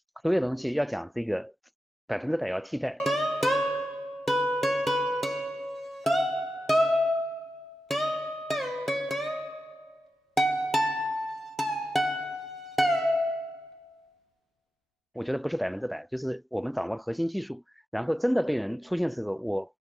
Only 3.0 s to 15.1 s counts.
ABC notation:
X:1
M:4/4
L:1/8
Q:"Swing" 1/4=99
K:E
V:1 name="Resonator guitar played with a steel bar"
d c3 B c B c- | c2 f2 e4 | d2 B c d3 z | f a3 g f3 |
e3 z4 z |]